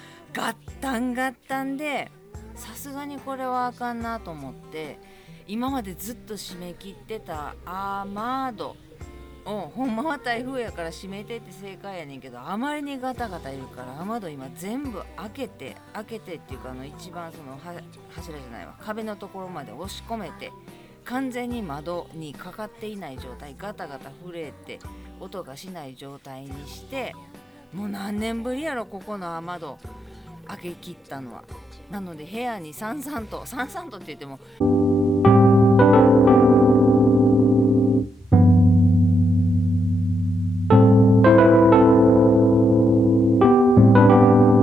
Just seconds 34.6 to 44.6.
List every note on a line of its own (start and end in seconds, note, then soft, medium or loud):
34.60 34.87 B3 medium
34.60 35.27 D4 medium
34.60 34.86 G4 medium
34.60 35.27 B4 medium
35.25 35.73 A2 medium
35.25 35.73 G3 soft
35.25 35.76 C4 medium
35.25 35.81 G4 medium
35.79 35.87 D4 medium
35.79 35.85 B4 medium
35.93 36.10 C4 medium
35.93 36.09 A4 medium
36.27 37.61 B3 medium
36.27 37.60 G4 medium
38.32 39.30 G2 medium
38.32 39.30 F3 medium
38.32 39.31 B3 medium
40.70 41.18 A2 medium
40.70 41.19 G3 soft
40.70 41.19 C4 medium
40.70 41.21 A4 medium
41.24 41.38 E4 medium
41.24 41.39 C5 medium
41.38 41.71 E4 medium
41.38 41.74 B4 loud
41.72 43.06 C4 medium
41.72 43.05 A4 medium
43.41 43.94 B3 medium
43.41 43.98 G4 medium
43.76 44.62 A2 medium
43.76 44.62 G3 medium
43.76 44.62 C4 medium
43.95 44.10 D4 medium
43.95 44.11 B4 medium
44.10 44.62 B3 medium
44.10 44.62 G4 medium